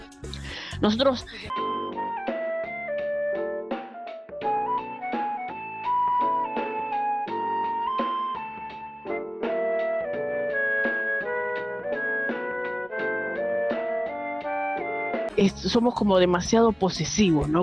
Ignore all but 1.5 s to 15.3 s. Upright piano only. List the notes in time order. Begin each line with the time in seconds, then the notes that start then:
1.56 G3 A3 F4 A4
1.64 A#3
3.32 G3 A#3 F4
3.37 A4
3.71 G5
3.94 F5
4.06 E5
4.31 D5
4.41 D3 B3 C#4 A4
6.19 D3 B3 C#4 E4
6.54 D3 B3 C#4 G#4
6.65 A4
7.26 G3 A3 A#3 F4
9.05 G3 A#3 F4 A4
9.40 G3 A#3 F4 A#4
10.12 C#3 D3 B3 A4
11.90 D3 B3 C#4 A4
12.97 A#2 G3 F4 A4
14.76 G3 A#3 F4 G#4
14.86 A4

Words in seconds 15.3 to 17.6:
somos como demasiado posesivos, ¿no?